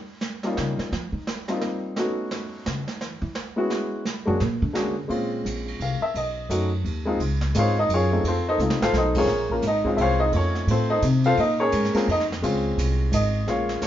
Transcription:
0.21 snare
0.43 upright piano G3 A#3 C#4 D#4 F4, snare
0.57 upright bass C#3, snare
0.78 upright bass D#3, snare
0.92 upright bass F3, brush sweep, snare
1.12 upright bass D#3
1.27 snare
1.48 upright piano G3 A#3 C4 D#4 F4, snare
1.61 snare
1.96 upright piano A3 B3 C#4 D#4 F#4, brush sweep, snare
2.31 snare
2.66 upright bass C#3, snare
2.88 upright bass D#3, snare
3.01 upright bass E3, brush sweep, snare
3.22 upright bass E3
3.35 snare
3.56 upright piano G#3 B3 C#4 E4 F#4
3.70 snare
4.05 brush sweep, snare
4.25 upright bass F#2, upright piano G#3 A#3 C#4 D4 F#4
4.40 upright bass A#2, snare
4.62 upright bass D3
4.73 upright piano G#3 A#3 C#4 D4 F#4, snare
5.08 upright bass A#2, upright piano G#3 C4 C#4 F4, ride
5.45 upright bass A#1, hi-hat pedal, ride
5.68 ride
5.79 upright bass C2, upright piano F5, ride
6.01 upright piano E5, muted upright bass stroke
6.14 upright bass B1, upright piano D#5, ride
6.49 upright bass F#2, upright piano A3 C#4 D#4 F#4, hi-hat pedal, ride
6.84 upright bass D#2, ride
7.05 upright piano G#3 C4 D#4 F4
7.20 upright bass C#2, ride
7.41 snare
7.54 upright bass G#2, upright piano G#3 C4 D#4 F4, hi-hat pedal, ride
7.59 upright piano C5 C#5 F5
7.79 upright piano D#4 D#5
7.89 upright bass F#2, ride
7.94 upright piano C#4 F4 G#4 C#5
8.11 upright piano A3 C4 D#4 F4
8.24 upright bass F2, ride
8.28 upright piano C4 F4 A4 C5
8.48 upright piano D#4 A4 C5 D#5
8.58 upright bass C#2, upright piano A3 C4 D#4 F4, hi-hat pedal
8.70 upright bass C2, snare
8.81 upright bass A1, upright piano F4 A4 C5 F5, snare
8.93 upright bass B1, snare
8.97 upright piano D#4 A4 C5 D#5
9.15 upright piano G#3 C4 C#4 F4 A#4 C#5, kick, crash
9.19 upright piano G#4
9.27 upright bass A#1, snare
9.50 upright piano A#3 C#4 F4 A#4, kick
9.62 upright bass G#1, hi-hat pedal, ride
9.67 upright piano D#4 D#5
9.85 upright piano G#3 C4 C#4 F4, kick
9.97 upright bass C2, upright piano E5, ride
10.01 upright piano F4 C5 C#5 F5
10.19 upright piano D#4 D#5
10.32 upright bass F2, upright piano A3 C#4 D#4 F4, ride
10.36 upright piano C#5
10.55 snare
10.67 upright bass A2, upright piano F4 A4 C5, ride
10.71 upright piano C4
10.90 upright piano D#4 A4 C5 D#5
11.02 upright bass C3, hi-hat pedal, ride
11.24 upright piano F4 A4 C5 F5, ride
11.37 upright bass A#2, upright piano D#4 D#5, ride
11.60 upright piano C#4 G#4 A#4 C#5
11.72 upright bass G#2, hi-hat pedal, ride
11.85 snare
11.94 upright piano G#3 A#3 C4 C#4 F4 A#4, muted upright bass stroke, snare, ride
12.07 upright bass F2, upright piano D#4 D#5, ride
12.20 snare
12.32 snare
12.42 upright bass C#2, upright piano G#3 C4 C#4 F4, ride
12.77 upright bass C2, hi-hat pedal, ride
13.12 upright bass G#1, upright piano D#5, hi-hat pedal, ride
13.47 upright bass A#1, upright piano G#3 A#3 C#4 F4 C#5 F5, brush sweep, snare
13.69 snare
13.82 upright bass C2, upright piano C#5, snare, hi-hat pedal

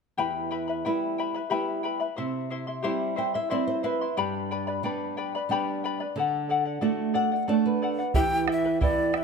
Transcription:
0.18 nylon-string guitar E2, charango G4 B4 E5 G5 B5
0.51 charango B4 E5 G5 B5
0.68 charango B4 E5 B5
0.85 nylon-string guitar G3 B3 E4, charango B4 E5 G5 B5
1.18 charango B4 E5 G5 B5
1.34 charango B4 E5 B5
1.50 nylon-string guitar G3 B3 E4, charango G4 B4 E5 G5 B5
1.83 charango B4 E5 G5 B5
2.00 charango B4 E5 B5
2.16 nylon-string guitar C3, charango E4 C5 E5 C6
2.50 charango E4 C5 E5 C6
2.67 charango E4 E5 C6
2.83 nylon-string guitar G3 C4 E4, charango E4 G4 C5 E5 C6
3.16 charango E4 C5 E5 C6, nylon-string guitar G5
3.34 charango E4 E5 C6, nylon-string guitar E5
3.50 nylon-string guitar G3 C4 E4 D5, charango E4 C5 E5 C6
3.67 nylon-string guitar C5
3.83 charango E4 C5 E5 C6, nylon-string guitar B4
4.01 charango E4 E5 C6
4.17 nylon-string guitar G2, charango G4 B4 D5 G5 B5
4.51 charango B4 D5 G5 B5
4.67 charango B4 D5 B5
4.83 nylon-string guitar G3 B3 D4, charango B4 D5 G5 B5
5.17 charango B4 D5 G5 B5
5.35 charango B4 D5 B5
5.49 nylon-string guitar G3 B3 D4, charango G4 B4 D5 G5 B5
5.84 charango B4 D5 G5 B5
6.00 charango B4 D5 B5
6.16 nylon-string guitar D3, charango A4 D5 F#5
6.49 charango A4 D5 F#5
6.65 charango D5 F#5
6.81 nylon-string guitar A3 D4 F#4, charango A4 D5 F#5
7.14 charango A4 D5 F#5, nylon-string guitar F#5
7.32 charango D5 F#5
7.48 nylon-string guitar A3 D4 F#4 D5, charango A4 D5 F#5
7.66 nylon-string guitar B4
7.82 charango A4 D5 F#5
7.99 charango D5 F#5
8.14 nylon-string guitar E3, charango E4 G4 B4 E5 G5, quena G5, bombo rim, bombo low
8.48 charango E4 B4 E5 G5, bombo rim
8.52 quena E5
8.64 charango E4 B4 G5, bombo rim
8.80 nylon-string guitar B3 E4 G4, charango E4 B4 E5 G5, quena D5, bombo low
9.13 charango E4 B4 E5 G5, bombo rim
9.17 quena E5

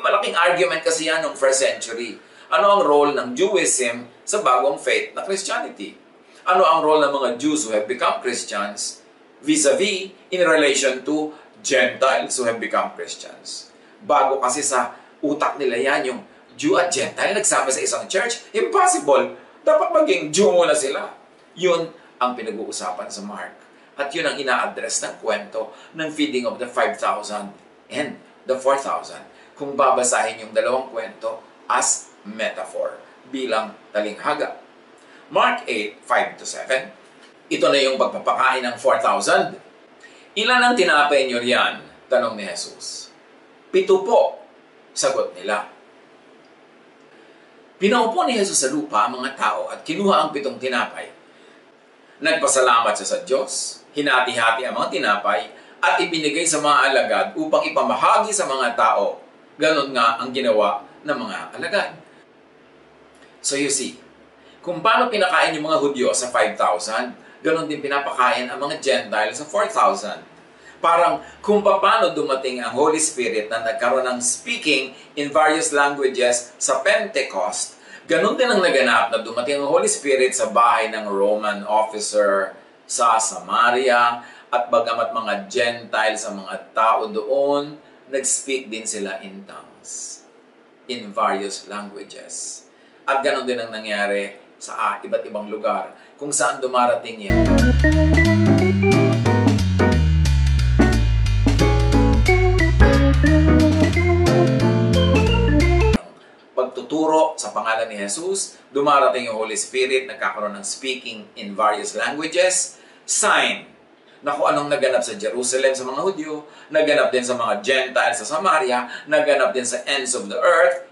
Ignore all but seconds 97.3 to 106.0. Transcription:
Already playing: hollow-body jazz guitar F#3 A#3 D#4
97.30 tonewheel organ E4
97.36 tonewheel organ A#1
97.45 tonewheel organ F#1 C#4, hollow-body jazz guitar F#3 A#3 D#4, ride
97.58 tonewheel organ C#2, hi-hat pedal, ride
97.62 tonewheel organ B3
97.79 ride
97.84 tonewheel organ D#4
97.91 tonewheel organ D#2, ride
98.13 snare
98.17 tonewheel organ E4
98.25 tonewheel organ G#2, hi-hat pedal, ride
98.46 hollow-body jazz guitar D#3 G3 C#4 E4, ride
98.58 tonewheel organ G2 F#4, ride
98.83 tonewheel organ G4
98.90 tonewheel organ A#2, hollow-body jazz guitar D#3 G3 C#4 E4, hi-hat pedal, ride
99.12 ride
99.25 tonewheel organ G#2, hollow-body jazz guitar G#3 B3 F#4 A#4, ride
99.46 snare
99.58 tonewheel organ F#2, hi-hat pedal, ride
99.79 hollow-body jazz guitar G#3 B3 F#4 A#4, ride
99.92 tonewheel organ D#2, ride
100.25 tonewheel organ C#2, hi-hat pedal, ride
100.47 ride
100.59 tonewheel organ B1, ride
100.79 hollow-body jazz guitar A3 D4 F#4, snare
100.92 tonewheel organ A1, hi-hat pedal, ride
101.26 tonewheel organ G#1, ride
101.46 snare
101.59 tonewheel organ A#1, hollow-body jazz guitar E3 D4 G#4 C#5, hi-hat pedal, ride
101.80 ride
101.92 tonewheel organ A1, hollow-body jazz guitar A3 C#4 G#4 B4, ride
102.13 kick, ride
102.26 tonewheel organ G#1 F#4, hi-hat pedal, ride
102.58 tonewheel organ B1 E4, ride
102.80 hollow-body jazz guitar A3 C#4 G#4 B4, tonewheel organ C#4, kick, crash
102.92 tonewheel organ C#2, hi-hat pedal
103.14 ride
103.23 tonewheel organ D#2 D4 D#4, ride
103.48 hollow-body jazz guitar F#3 B3 D#4
103.59 tonewheel organ F#2, hi-hat pedal, ride
103.71 snare
103.80 tonewheel organ E4, snare, ride
103.93 tonewheel organ F2 F4, ride
104.26 tonewheel organ C3, hollow-body jazz guitar D#3 A3 C4, hi-hat pedal, ride
104.47 ride
104.60 tonewheel organ A#2, hollow-body jazz guitar F3 A3 D4, ride
104.92 tonewheel organ F2 C5, hi-hat pedal, ride
105.14 tonewheel organ A4, snare
105.26 tonewheel organ A#1 A#4, ride
105.48 tonewheel organ D4
105.59 tonewheel organ C2 F4, hi-hat pedal, ride
105.80 tonewheel organ A4, ride

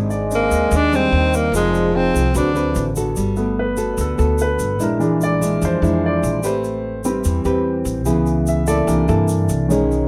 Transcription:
Already playing: upright bass G#1, nylon-string guitar G#2 C4 D4, trombone G#3
0.10 grand piano D5, shaker
0.31 nylon-string guitar C4 D4, shaker
0.35 tenor saxophone A#3
0.51 upright bass D#2, shaker
0.71 upright bass D#2, nylon-string guitar D#3, shaker
0.76 tenor saxophone D4
0.93 nylon-string guitar G3 C4 D4, tenor saxophone C4, shaker
1.11 upright bass D#2, trombone D#3
1.33 tenor saxophone A#3, shaker
1.52 upright bass F1, trombone F3, nylon-string guitar F3 C4 D#4 G#4, tenor saxophone G#3, grand piano A#4, shaker
1.68 grand piano D5
1.74 shaker
1.94 nylon-string guitar C4 D#4 G#4, tenor saxophone C4
2.14 upright bass C2, grand piano G#4, shaker
2.34 upright bass D2, nylon-string guitar D3 C4 F#4 B4, trombone F#3, tenor saxophone D4, shaker
2.55 nylon-string guitar C4 F#4 B4, shaker
2.74 upright bass A1, trombone E3, shaker
2.94 trombone D3, nylon-string guitar B3 F#4 A4, shaker
3.16 upright bass G1, nylon-string guitar G3, shaker
3.36 grand piano A3 B3, shaker
3.59 grand piano B4
3.77 nylon-string guitar B3 F#4 A4, shaker
3.97 upright bass D2, nylon-string guitar D3, grand piano A4, shaker
4.18 upright bass D2, nylon-string guitar B3 F#4 A4, shaker
4.38 grand piano B4, shaker
4.59 upright bass G1, shaker
4.79 upright bass A#1, nylon-string guitar A#2 G#3 D4 E4, grand piano A#4, shaker
5.00 grand piano E3 G#3 D4, shaker
5.21 grand piano D5, shaker
5.41 nylon-string guitar G#3 D4 E4, shaker
5.62 upright bass F2, nylon-string guitar F3, grand piano C5, shaker
5.82 upright bass F2, nylon-string guitar G#3 D4 E4, shaker
6.06 grand piano D5
6.23 upright bass A#1, shaker
6.43 upright bass A1, nylon-string guitar A3 C4 G4 B4, grand piano C5, shaker
6.64 shaker
7.04 grand piano G3 C4, nylon-string guitar C4 G4 B4, shaker
7.24 upright bass E2, nylon-string guitar E3, shaker
7.45 upright bass E2, nylon-string guitar C4 G4 B4, shaker
7.85 upright bass A1, shaker
8.05 upright bass C#2, nylon-string guitar C#3 B3 E4 G#4, grand piano E3 B3, shaker
8.26 shaker
8.47 grand piano E5, shaker
8.67 nylon-string guitar A#3 E4 A4, grand piano D5, shaker
8.87 upright bass C2, nylon-string guitar C3, grand piano E3 A#3 D4, shaker
9.08 upright bass G2, nylon-string guitar A#3 E4 A4, shaker
9.28 shaker
9.49 upright bass C2, shaker
9.68 upright bass B1, nylon-string guitar B2 G#3 C#4 D#4, grand piano D#3 G#3 C#4, shaker
9.91 shaker

